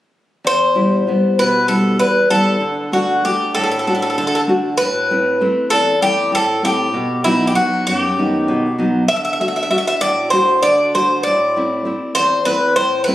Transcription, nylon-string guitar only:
0.44 E2
0.75 B2 G3 E4
1.07 G3 B3 E4
1.39 B2
1.68 G3 B3 E4
1.99 E2
2.30 G3 B3 E4
2.61 D3
2.92 A3 D4 F#4
3.24 A3 D4 F#4
3.57 A2
3.87 A3 D4 F#4
4.18 D3
4.47 A3 D4 F#4
4.80 A2
5.10 A3 C4 E4
5.41 A3 C4 E4
5.72 E2
6.02 A3 C4 E4
6.32 A2
6.63 A3 C4 E4
6.94 B2
7.25 F#3 B3 D#4
7.55 F#3 B3 D#4
7.87 F#2
8.18 D#3 B3 D#4
8.48 B2
8.78 F#3 B3 D#4
9.09 D3
9.40 A3 D4 F#4
9.70 A3 D4 F#4
10.01 A2
10.33 A3 D4 F#4
10.63 D3
10.94 A3 D4 F#4
11.26 A2
11.56 A3 C4 E4
11.85 A3 C4 E4
12.17 E2
12.46 A3 C4 E4
12.77 A2
13.07 A3 C4 E4

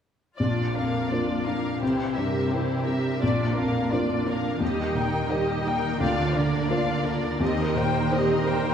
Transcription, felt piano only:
0.40 A#1
0.76 F2
1.11 D4 F4 A#4
1.47 D4
1.82 C2
2.17 G2
2.54 C4 E4 A#4
2.88 C4
3.23 A#1
3.58 F2
3.92 D4 F4 A#4
4.25 D4
4.60 D#2
4.95 A#2
5.29 A#3 G4 A#4
5.66 A#3
6.00 D2
6.35 D3
6.70 A#3 F4 A#4
7.05 A#3
7.40 D#2
7.75 A#2
8.11 A#3 G4 C5
8.47 A#3

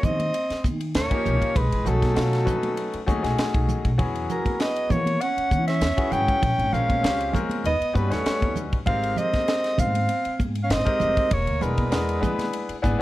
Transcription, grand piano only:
Already playing: F3 A#3 C#4 D#4 G4
1.10 F3 A#3 C#4 D#4 G4
1.85 F#3 A3 C#4 D#4 G#4
2.14 F#3 A3 C#4 D#4 F4
2.45 F#3 A3 C#4 D#4 B4
3.06 F#3 A3 C#4 D#4 G#4
3.22 F#3 A3 C#4 D#4 G#4
3.98 F#3 B3 C#4 E4 G#4
5.97 F#3 B3 C#4 E4 G#4
6.72 G#3 C4 C#4 F4 A#4
7.02 G#3 C4 C#4 F4 G4
7.33 G#3 C4 C#4 F4 A#4
7.93 G3 C#4 D#4 F#4 B4
8.10 G3 C#4 D#4 F#4 B4
8.86 G#3 C4 D#4 G4 A#4
10.85 G#3 C4 D#4 G4 A#4
11.60 B3 D4 E4 G#4 A#4
11.90 B3 D4 E4 G#4 A#4
12.21 B3 D4 E4 G#4 B4
12.82 B3 D4 E4 G#4 B4

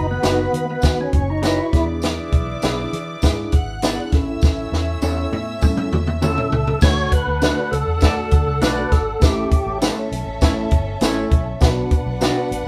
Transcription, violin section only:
Already playing: B4 B5
1.14 C#5 C#6
1.73 D5 D6
3.53 F#5 F#6
4.12 E5 E6
6.82 D4 A4 F#5
9.21 C#4 A4 E5
11.62 D4 B4 F#5

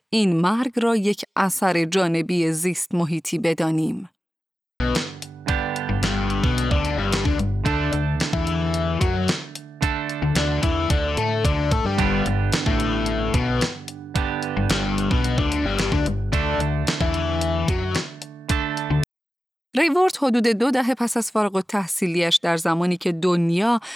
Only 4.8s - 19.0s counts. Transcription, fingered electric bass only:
Already playing: B1
5.89 G1
6.02 G1
6.44 B1
6.72 D2
6.98 G1
7.26 D2
7.39 G1
7.65 D2
7.93 D2
8.33 E2
9.01 F#2
10.22 D2
10.35 D2
10.63 E2
10.91 D2
11.17 A2
11.45 D2
11.71 A2
11.85 G2
11.98 G1
12.26 G1
12.66 A1
13.34 B1
14.57 G1
14.70 G1
15.11 B1
15.38 D2
15.64 G1
15.92 D2
16.05 G1
16.34 D2
16.58 D2
17.01 E2
17.68 F#2
18.90 D2

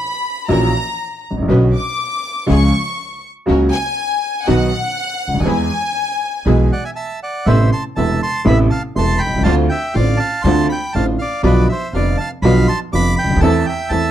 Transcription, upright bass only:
0.50 A#1
1.31 G#1
1.38 A1
1.46 A#1
1.50 B1
2.50 C#2
3.49 C#2
4.48 B1
5.28 C#2
5.35 D2
5.40 D#2
5.46 E2
6.46 B1
7.46 A1
7.97 E1
8.46 A1
8.96 E1
9.27 B1
9.34 C2
9.41 C#2
9.46 D2
9.96 A1
10.44 D2
10.95 A1
11.43 B1
11.93 F1
12.42 B1
12.93 F1
13.24 C#2
13.29 D2
13.36 D#2
13.41 E2
13.90 E2

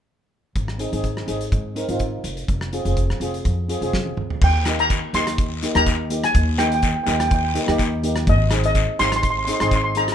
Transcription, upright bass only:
0.56 G#1
0.93 G#1
1.28 G#1
1.52 G#2
1.88 G#1
2.24 F1
2.48 F1
2.85 F1
3.20 F1
3.45 F2
3.81 F1
4.17 C#2
4.42 D#2
5.13 D#2
5.75 D#2
6.35 D#2
7.07 D#2
7.68 D#2
8.27 G#1
9.00 G#1
9.61 G#1

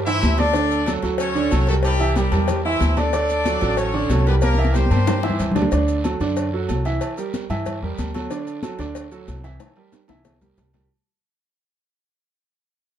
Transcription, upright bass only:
Already playing: G2
0.23 D2
1.03 D2
1.52 C2
2.32 E2
2.81 D2
3.62 A1
4.10 C2
4.91 G2
5.40 D2
5.72 D2
6.20 F#2
6.69 C2
7.50 G2
7.83 E2
7.99 D2
8.79 D2
9.28 C2
10.09 C2
10.58 C2

